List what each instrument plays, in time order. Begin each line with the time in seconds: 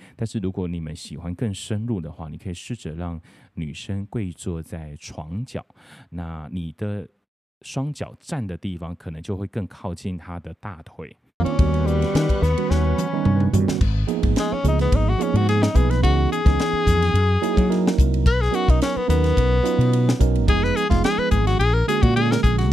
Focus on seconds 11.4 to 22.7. Already playing: tine electric piano D#3 A#3 C4 D4 F4, string machine A#3 D5 D6
11.45 tenor saxophone C#4, muted fretless electric bass stroke, ride
11.58 fretless electric bass D#2, tine electric piano D#3 G3 B3 C#4 F#4, string machine B4 F#5 C#6, kick, ride
11.74 ride
11.86 tenor saxophone G3, hi-hat pedal
12.02 snare, ride
12.15 fretless electric bass D#3, snare, ride
12.29 kick, ride
12.42 fretless electric bass D#2, tenor saxophone B3, snare, hi-hat pedal
12.57 tine electric piano D#3 G3 B3 C#4 F#4, ride
12.70 fretless electric bass D#2, tenor saxophone C#4, snare
12.98 hi-hat pedal, mid tom
13.13 tine electric piano D#3 G3 B3 C#4 D#4
13.25 fretless electric bass G2, mid tom
13.40 mid tom
13.53 fretless electric bass G2, tine electric piano D#3 G3 B3 C#4 F#4, floor tom, hi-hat pedal
13.68 muted fretless electric bass stroke, snare
13.81 fretless electric bass G#1, kick, crash
14.07 tine electric piano F3 A#3 B3 D#4 G#4, hi-hat pedal, ride
14.23 fretless electric bass G#1, kick, ride
14.36 tenor saxophone G#3, snare, ride
14.52 tenor saxophone C#4, muted fretless electric bass stroke
14.63 fretless electric bass C#2, tine electric piano F3 A#3 B3 D#4 G#4, hi-hat pedal, ride
14.68 tenor saxophone D#4
14.79 tenor saxophone B3, snare, ride
14.92 fretless electric bass G#1, kick, ride
14.96 tenor saxophone D#4
15.09 tenor saxophone F#4
15.18 tine electric piano F3 A#3 B3 D#4 G#4, hi-hat pedal, ride
15.23 tenor saxophone C#4
15.34 fretless electric bass G#2, tenor saxophone F#4, ride
15.49 tenor saxophone G#4, snare, ride
15.63 tenor saxophone D#4, snare
15.74 fretless electric bass B1, tine electric piano F3 A#3 B3 D#4 B4, tenor saxophone G#4, kick, hi-hat pedal, ride
15.90 tenor saxophone B4, snare, ride
16.02 fretless electric bass C#2, tine electric piano E3 B3 C#4 D#4 G#4, tenor saxophone F#4, kick, ride
16.32 tenor saxophone G#4, hi-hat pedal, ride
16.45 fretless electric bass C#2, tine electric piano E3 B3 C#4 D#4 G#4, kick, snare, ride
16.59 snare, ride
16.73 muted fretless electric bass stroke
16.86 fretless electric bass F2, kick, snare, hi-hat pedal, ride
17.02 snare, ride
17.14 fretless electric bass F#2, ride
17.42 tine electric piano F#3 A#3 D#4 E4 G#4, hi-hat pedal, ride
17.57 fretless electric bass F#3, kick, ride
17.69 tine electric piano F#3 A#3 D#4 E4 A#4, snare, ride
17.87 snare
17.98 fretless electric bass C2, kick, hi-hat pedal, ride
18.14 ride
18.26 fretless electric bass B1, tenor saxophone B4, kick, ride
18.41 tenor saxophone G#4, snare
18.51 tine electric piano F#3 B3 C#4 D#4 A#4, tenor saxophone F#4, hi-hat pedal, ride
18.68 fretless electric bass B1, tenor saxophone D#4, kick, ride
18.82 tenor saxophone C#4, snare, ride
18.96 tenor saxophone B3, muted fretless electric bass stroke
19.08 fretless electric bass D#2, tine electric piano F#3 B3 C#4 D#4 A#4, tenor saxophone B3, snare, hi-hat pedal, ride
19.24 snare, ride
19.37 fretless electric bass B1, kick, ride
19.63 tine electric piano F#3 B3 C#4 D#4 F4, hi-hat pedal, ride
19.78 fretless electric bass B2, ride
19.93 ride
20.09 snare
20.19 fretless electric bass B1, tine electric piano F#3 B3 C#4 D#4 A#4, kick, hi-hat pedal, ride
20.35 ride
20.47 fretless electric bass F1, tine electric piano F3 G#3 B3 D#4 G#4, tenor saxophone G#4, kick, ride
20.64 tenor saxophone B4, snare
20.76 tenor saxophone G#4, hi-hat pedal, ride
20.89 fretless electric bass F1, tine electric piano F3 G#3 B3 D#4 G#4, tenor saxophone F4, kick, snare, ride
21.04 tenor saxophone G#4, snare, ride
21.18 tenor saxophone B4, muted fretless electric bass stroke
21.31 fretless electric bass G#1, tenor saxophone G#4, kick, hi-hat pedal, ride
21.47 tenor saxophone F#4, snare, ride
21.59 fretless electric bass A#1, tenor saxophone G#4, ride
21.73 tenor saxophone A#4
21.88 tine electric piano D3 G#3 A#3 C#4 F#4, tenor saxophone G#4, hi-hat pedal, ride
22.03 fretless electric bass A#2, tenor saxophone F#4, kick, ride
22.16 tine electric piano D3 G#3 A#3 C#4 G#4, tenor saxophone G#4, ride
22.31 tenor saxophone A#4, snare
22.43 fretless electric bass A#1, tenor saxophone G#4, kick, hi-hat pedal, ride
22.58 tenor saxophone F#4, snare, ride